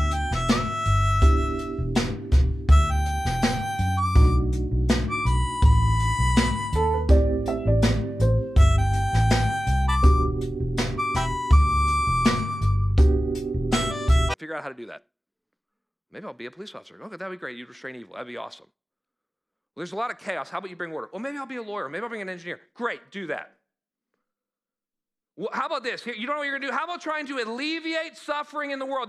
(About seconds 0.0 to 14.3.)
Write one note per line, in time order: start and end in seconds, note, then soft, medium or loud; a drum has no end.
0.00 0.23 D2 medium
0.00 1.18 G3 medium
0.00 1.18 B3 medium
0.00 1.18 D4 medium
0.00 1.18 F#4 medium
0.00 0.16 E5 medium
0.11 0.31 G5 medium
0.11 closed hi-hat medium
0.31 0.63 E1 medium
0.31 0.49 E5 medium
0.31 snare soft
0.48 1.93 E5 medium
0.48 snare loud
0.48 closed hi-hat medium
0.85 1.22 G1 medium
0.85 closed hi-hat medium
1.22 1.70 E1 medium
1.22 4.12 B3 medium
1.22 4.12 D4 medium
1.22 4.12 E4 medium
1.22 4.12 G4 medium
1.22 kick loud
1.22 closed hi-hat medium
1.59 closed hi-hat medium
1.78 2.10 E1 medium
1.95 snare loud
1.95 closed hi-hat medium
2.32 2.49 E1 medium
2.32 kick medium
2.32 snare soft
2.32 closed hi-hat medium
2.69 3.17 D2 medium
2.69 2.92 E5 medium
2.69 kick loud
2.69 closed hi-hat medium
2.91 4.02 G5 medium
3.06 closed hi-hat medium
3.25 3.56 E1 medium
3.25 snare soft
3.42 snare loud
3.42 closed hi-hat medium
3.79 4.17 F#2 medium
3.79 closed hi-hat medium
4.00 4.35 D6 medium
4.15 4.64 B1 medium
4.15 7.06 A3 medium
4.15 7.06 D4 medium
4.15 7.06 D#4 medium
4.15 7.06 F#4 medium
4.15 kick loud
4.15 closed hi-hat medium
4.53 closed hi-hat medium
4.71 5.03 B1 medium
4.89 snare medium
4.89 closed hi-hat medium
5.10 5.29 D6 medium
5.25 5.42 B1 medium
5.25 5.62 B5 medium
5.25 closed hi-hat medium
5.62 6.11 A1 medium
5.62 7.07 B5 loud
5.62 kick loud
5.62 closed hi-hat medium
6.00 closed hi-hat medium
6.19 6.50 B1 medium
6.36 snare loud
6.36 closed hi-hat medium
6.73 7.09 D#2 medium
6.73 6.92 A4 medium
6.73 closed hi-hat medium
6.94 7.09 B4 medium
7.09 7.58 A1 medium
7.09 9.99 A3 medium
7.09 9.99 C4 medium
7.09 9.99 E4 medium
7.09 9.99 G4 medium
7.09 7.46 D5 medium
7.09 kick loud
7.09 closed hi-hat medium
7.46 7.65 E5 medium
7.46 closed hi-hat medium
7.65 7.97 A1 medium
7.65 8.19 D5 medium
7.82 snare loud
7.82 closed hi-hat medium
8.20 8.36 A1 medium
8.20 8.56 C5 medium
8.20 closed hi-hat medium
8.56 9.05 G1 medium
8.56 8.76 E5 medium
8.56 kick loud
8.56 closed hi-hat medium
8.78 9.84 G5 medium
8.93 closed hi-hat medium
9.13 9.44 A1 medium
9.13 snare soft
9.30 snare loud
9.30 closed hi-hat medium
9.67 10.05 C2 medium
9.67 closed hi-hat medium
9.88 9.95 A5 medium
9.88 9.95 B5 medium
9.88 10.23 D6 medium
10.03 10.52 E1 medium
10.03 12.93 B3 medium
10.03 12.93 D4 medium
10.03 12.93 F#4 medium
10.03 12.94 G4 medium
10.03 kick loud
10.03 closed hi-hat medium
10.41 closed hi-hat medium
10.60 10.91 E1 medium
10.77 snare loud
10.77 closed hi-hat medium
10.98 11.14 D6 medium
11.14 11.31 E1 medium
11.14 11.25 E5 medium
11.14 11.23 G5 medium
11.14 11.51 B5 medium
11.14 snare soft
11.14 closed hi-hat medium
11.51 11.99 D2 medium
11.51 12.95 D6 loud
11.51 kick loud
11.51 closed hi-hat medium
11.88 closed hi-hat medium
12.07 12.38 E1 medium
12.25 snare loud
12.25 closed hi-hat medium
12.61 12.98 G1 medium
12.61 closed hi-hat medium
12.98 13.46 E1 medium
12.98 14.34 B3 medium
12.98 14.34 D4 medium
12.98 14.34 F#4 medium
12.98 14.34 G4 medium
12.98 kick loud
12.98 closed hi-hat medium
13.35 closed hi-hat medium
13.54 13.85 E1 medium
13.72 13.93 E5 medium
13.72 snare medium
13.72 closed hi-hat medium
13.92 14.07 D5 medium
14.08 14.25 E1 medium
14.08 14.27 E5 medium
14.08 kick medium
14.08 closed hi-hat medium
14.30 14.34 G4 medium
14.30 14.34 B4 medium
14.30 14.34 D#5 medium